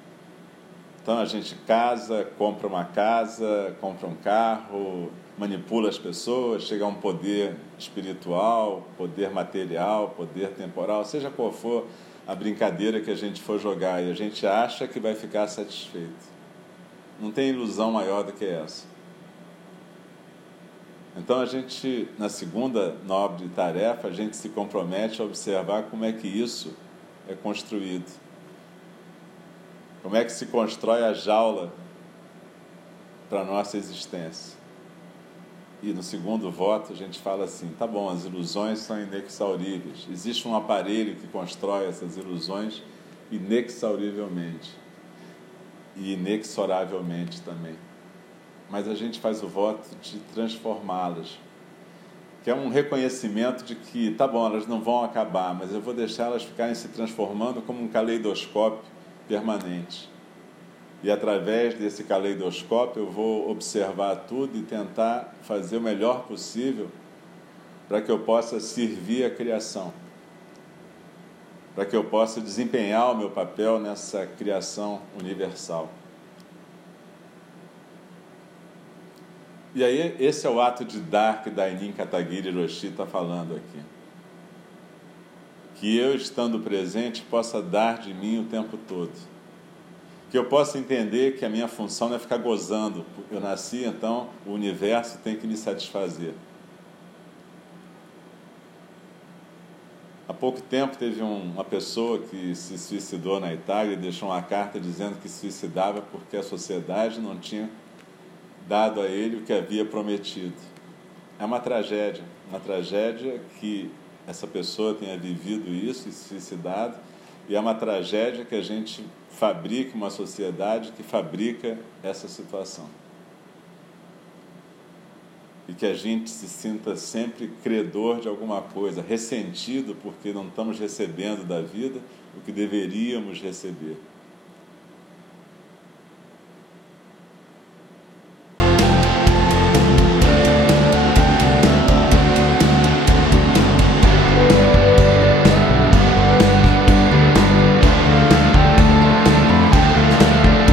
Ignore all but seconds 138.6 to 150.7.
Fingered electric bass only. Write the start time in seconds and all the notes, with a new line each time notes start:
Already playing: F1
138.80 F1
139.27 F1
139.52 F1
139.75 C#2
140.22 D2
140.46 D2
140.70 D2
140.93 D2
141.17 D2
141.41 C2
141.65 D2
141.88 D2
142.13 D2
142.37 D2
142.61 D2
143.08 D2
143.33 D2
143.56 F#1
144.03 G1
144.28 G1
144.51 G1
144.74 G1
144.98 G1
145.45 G1
145.69 B1
145.93 G1
146.17 G1
146.41 G1
146.88 G2
147.11 D2
147.36 G1
147.83 D2
148.06 D2
148.31 D2
148.54 D2
148.78 D2
149.26 D2
149.49 F2
149.73 D2
149.96 D2
150.20 D2
150.69 D3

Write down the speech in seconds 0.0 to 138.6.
Então a gente casa, compra uma casa, compra um carro, manipula as pessoas, chega a um poder espiritual, poder material, poder temporal, seja qual for a brincadeira que a gente for jogar e a gente acha que vai ficar satisfeito. Não tem ilusão maior do que essa. Então a gente, na segunda nobre tarefa, a gente se compromete a observar como é que isso é construído. Como é que se constrói a jaula para a nossa existência. E no segundo voto a gente fala assim: tá bom, as ilusões são inexauríveis. Existe um aparelho que constrói essas ilusões inexaurivelmente e inexoravelmente também. Mas a gente faz o voto de transformá-las, que é um reconhecimento de que, tá bom, elas não vão acabar, mas eu vou deixar elas ficarem se transformando como um caleidoscópio permanente. E através desse caleidoscópio eu vou observar tudo e tentar fazer o melhor possível para que eu possa servir a criação. Para que eu possa desempenhar o meu papel nessa criação universal. E aí, esse é o ato de dar que Dainin Katagiri Roshi está falando aqui. Que eu, estando presente, possa dar de mim o tempo todo que eu possa entender que a minha função não é ficar gozando. Eu nasci, então o universo tem que me satisfazer. Há pouco tempo teve um, uma pessoa que se suicidou na Itália e deixou uma carta dizendo que se suicidava porque a sociedade não tinha dado a ele o que havia prometido. É uma tragédia, uma tragédia que essa pessoa tenha vivido isso e se suicidado, e é uma tragédia que a gente fabrique uma sociedade que fabrica essa situação. E que a gente se sinta sempre credor de alguma coisa, ressentido porque não estamos recebendo da vida o que deveríamos receber.